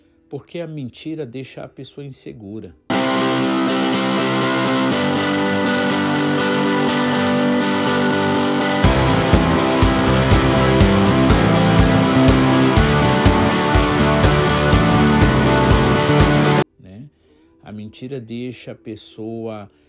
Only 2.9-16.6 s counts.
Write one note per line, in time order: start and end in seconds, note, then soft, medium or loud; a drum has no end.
2.90 3.43 C3 medium
2.90 3.21 G3 loud
2.90 8.81 G4 medium
2.90 4.88 C5 medium
2.90 4.88 E5 medium
2.90 4.88 C6 medium
2.95 3.18 C4 loud
2.95 3.17 E4 loud
3.18 3.70 G3 medium
3.18 3.68 C4 medium
3.18 3.66 E4 medium
3.68 3.93 G3 medium
3.68 3.93 C4 medium
3.68 3.94 E4 medium
3.92 4.40 C3 medium
3.92 4.21 G3 loud
3.92 4.18 C4 loud
3.92 4.16 E4 loud
4.18 4.42 G3 medium
4.18 4.42 C4 medium
4.18 4.43 E4 medium
4.41 4.89 C3 medium
4.41 4.68 G3 medium
4.41 4.66 C4 medium
4.41 4.64 E4 medium
4.66 4.92 G3 medium
4.66 4.90 C4 medium
4.66 4.89 E4 medium
4.91 5.89 G2 medium
4.91 5.41 D3 loud
4.91 5.18 G3 medium
4.91 5.17 B3 loud
4.91 5.15 D4 medium
4.91 8.81 B4 medium
4.91 8.81 D5 medium
4.91 6.87 B5 medium
5.16 5.67 G3 medium
5.16 5.66 B3 medium
5.16 5.65 D4 medium
5.65 5.91 G3 medium
5.65 5.90 B3 medium
5.65 5.91 D4 medium
5.90 6.39 G2 medium
5.90 6.36 D3 loud
5.90 6.17 G3 loud
5.90 6.15 B3 loud
5.90 6.13 D4 loud
6.15 6.38 G3 medium
6.15 6.38 B3 medium
6.15 6.40 D4 medium
6.38 6.87 D3 medium
6.38 6.65 G3 medium
6.38 6.63 B3 medium
6.38 6.61 D4 medium
6.62 6.88 G3 medium
6.62 6.88 B3 medium
6.62 6.88 D4 medium
6.87 7.36 G2 medium
6.87 7.37 D3 loud
6.87 7.15 G3 loud
6.87 7.13 B3 medium
6.87 7.12 D4 loud
6.87 8.82 A5 medium
7.13 7.63 G3 medium
7.13 7.60 B3 medium
7.13 7.59 D4 medium
7.60 7.87 G3 medium
7.60 7.86 B3 medium
7.60 7.87 D4 medium
7.86 8.35 G2 medium
7.86 8.33 D3 loud
7.86 8.13 G3 loud
7.86 8.11 B3 loud
7.86 8.09 D4 medium
8.10 8.35 G3 medium
8.10 8.36 B3 medium
8.10 8.36 D4 medium
8.35 8.82 D3 medium
8.35 8.62 G3 medium
8.35 8.60 B3 medium
8.35 8.58 D4 medium
8.60 8.84 G3 medium
8.60 8.83 B3 medium
8.60 8.83 D4 medium
8.83 9.08 C2 loud
8.83 9.82 C3 medium
8.83 9.31 E3 loud
8.83 9.10 G3 loud
8.83 9.09 C4 loud
8.83 9.07 E4 medium
8.83 12.73 G4 medium
8.83 12.73 C5 medium
8.83 14.69 E5 medium
8.83 10.79 C6 medium
8.83 kick loud
8.83 crash loud
9.08 9.18 A1 medium
9.08 9.60 G3 medium
9.08 9.59 C4 medium
9.08 9.57 E4 medium
9.08 closed hi-hat medium
9.21 closed hi-hat soft
9.32 9.53 E2 medium
9.32 9.57 E3 medium
9.32 9.57 G3 medium
9.32 9.57 C4 medium
9.32 9.56 E4 medium
9.32 kick loud
9.32 snare loud
9.32 closed hi-hat medium
9.58 10.07 C3 medium
9.58 9.81 E3 medium
9.58 9.82 G3 medium
9.58 9.83 C4 medium
9.58 9.85 E4 medium
9.58 closed hi-hat medium
9.70 closed hi-hat soft
9.82 10.30 C3 medium
9.82 10.31 E3 medium
9.82 10.08 G3 medium
9.82 10.06 C4 medium
9.82 10.06 E4 loud
9.82 kick loud
9.82 closed hi-hat loud
9.95 closed hi-hat soft
10.06 10.47 C2 loud
10.06 10.31 G3 medium
10.06 10.32 C4 medium
10.06 10.33 E4 medium
10.06 closed hi-hat medium
10.19 closed hi-hat soft
10.31 10.78 C3 medium
10.31 10.81 E3 loud
10.31 10.57 G3 medium
10.31 10.55 C4 medium
10.31 10.54 E4 medium
10.31 kick loud
10.31 snare loud
10.31 closed hi-hat loud
10.43 closed hi-hat soft
10.55 10.76 C2 medium
10.55 10.80 G3 medium
10.55 10.81 C4 medium
10.55 10.82 E4 medium
10.55 closed hi-hat medium
10.80 11.07 G2 medium
10.80 11.29 C3 loud
10.80 11.29 E3 medium
10.80 11.06 G3 medium
10.80 11.05 C4 medium
10.80 11.04 E4 loud
10.80 12.75 B5 medium
10.80 kick loud
10.80 closed hi-hat loud
10.93 closed hi-hat medium
11.04 11.25 C2 medium
11.04 11.56 G3 medium
11.04 11.55 C4 medium
11.04 11.54 E4 medium
11.04 closed hi-hat medium
11.29 12.01 A1 medium
11.29 11.55 E3 medium
11.29 11.54 G3 medium
11.29 11.53 C4 medium
11.29 11.53 E4 medium
11.29 kick loud
11.29 snare loud
11.29 closed hi-hat loud
11.42 closed hi-hat soft
11.54 12.04 C3 medium
11.54 11.78 E3 medium
11.54 11.78 G3 medium
11.54 11.79 C4 medium
11.54 11.80 E4 medium
11.54 closed hi-hat medium
11.67 closed hi-hat medium
11.78 12.27 C3 medium
11.78 12.28 E3 medium
11.78 12.05 G3 loud
11.78 12.03 C4 loud
11.78 12.02 E4 loud
11.78 kick loud
11.78 closed hi-hat loud
11.91 closed hi-hat medium
12.03 12.28 G3 medium
12.03 12.29 C4 medium
12.03 12.30 E4 medium
12.03 snare soft
12.03 closed hi-hat medium
12.16 12.66 C3 medium
12.16 closed hi-hat medium
12.28 12.75 C3 medium
12.28 12.75 E3 medium
12.28 12.55 G3 medium
12.28 12.53 C4 medium
12.28 12.52 E4 medium
12.28 kick loud
12.28 snare loud
12.28 closed hi-hat loud
12.53 12.76 G3 medium
12.53 12.76 C4 medium
12.53 12.78 E4 medium
12.53 closed hi-hat medium
12.65 snare soft
12.65 closed hi-hat soft
12.76 13.03 D2 loud
12.76 13.73 D3 medium
12.76 13.04 F#3 medium
12.76 13.03 A3 loud
12.76 13.01 D4 loud
12.76 13.00 F#4 loud
12.76 16.62 F#4 medium
12.76 16.62 D5 medium
12.76 16.62 A5 medium
12.76 kick loud
12.76 crash loud
13.01 13.11 C2 medium
13.01 13.51 F#3 medium
13.01 13.50 A3 medium
13.01 13.49 D4 medium
13.01 13.27 F#4 medium
13.01 closed hi-hat medium
13.13 closed hi-hat soft
13.25 13.46 F#2 loud
13.25 13.51 D3 medium
13.25 13.51 A3 medium
13.25 13.50 D4 medium
13.25 13.49 F#4 medium
13.25 kick loud
13.25 snare loud
13.25 closed hi-hat loud
13.49 13.73 D3 medium
13.49 13.73 F#3 medium
13.49 13.74 A3 medium
13.49 13.75 D4 medium
13.49 13.75 F#4 medium
13.49 closed hi-hat medium
13.63 closed hi-hat soft
13.73 14.22 D3 loud
13.73 13.99 F#3 loud
13.73 13.98 A3 loud
13.73 13.96 D4 loud
13.73 13.97 F#4 medium
13.73 kick loud
13.73 closed hi-hat loud
13.87 closed hi-hat soft
13.98 14.40 D2 loud
13.98 14.23 F#3 medium
13.98 14.23 A3 medium
13.98 14.25 D4 medium
13.98 14.24 F#4 medium
13.98 snare soft
13.98 closed hi-hat medium
14.11 closed hi-hat soft
14.23 14.69 D3 medium
14.23 14.49 F#3 medium
14.23 14.48 A3 medium
14.23 14.46 D4 medium
14.23 14.46 F#4 loud
14.23 kick loud
14.23 snare loud
14.23 closed hi-hat loud
14.36 closed hi-hat soft
14.47 14.69 D2 medium
14.47 14.71 F#3 medium
14.47 14.72 A3 medium
14.47 14.73 D4 medium
14.47 14.73 F#4 medium
14.47 closed hi-hat medium
14.71 14.98 A1 loud
14.71 15.20 D3 medium
14.71 14.98 F#3 medium
14.71 14.98 A3 medium
14.71 14.95 D4 loud
14.71 14.95 F#4 loud
14.71 16.62 F#5 medium
14.71 kick loud
14.71 closed hi-hat loud
14.85 closed hi-hat medium
14.96 15.18 D2 medium
14.96 15.48 F#3 medium
14.96 15.46 A3 medium
14.96 15.44 D4 medium
14.96 15.22 F#4 medium
14.96 closed hi-hat medium
15.21 15.92 C2 medium
15.21 15.46 D3 medium
15.21 15.46 A3 medium
15.21 15.45 D4 medium
15.21 15.44 F#4 medium
15.21 kick loud
15.21 snare loud
15.21 closed hi-hat loud
15.34 closed hi-hat medium
15.45 15.69 D3 medium
15.45 15.71 F#3 medium
15.45 15.71 A3 medium
15.45 15.72 D4 medium
15.45 15.71 F#4 loud
15.45 closed hi-hat medium
15.58 closed hi-hat medium
15.70 16.18 D3 loud
15.70 15.97 F#3 loud
15.70 15.95 A3 loud
15.70 15.94 D4 loud
15.70 15.93 F#4 medium
15.70 kick loud
15.70 closed hi-hat loud
15.82 closed hi-hat medium
15.95 16.19 F#3 medium
15.95 16.20 A3 medium
15.95 16.21 D4 medium
15.95 16.19 F#4 medium
15.95 snare soft
15.95 closed hi-hat medium
16.08 16.59 D3 medium
16.08 closed hi-hat soft
16.19 16.62 D3 medium
16.19 16.46 F#3 medium
16.19 16.45 A3 medium
16.19 16.43 D4 medium
16.19 16.42 F#4 loud
16.19 kick loud
16.19 snare loud
16.19 closed hi-hat loud
16.43 16.62 F#3 medium
16.43 16.62 A3 medium
16.43 16.62 D4 medium
16.43 16.62 F#4 medium
16.43 snare medium
16.58 snare medium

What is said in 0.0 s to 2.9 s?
Porque a mentira deixa a pessoa insegura,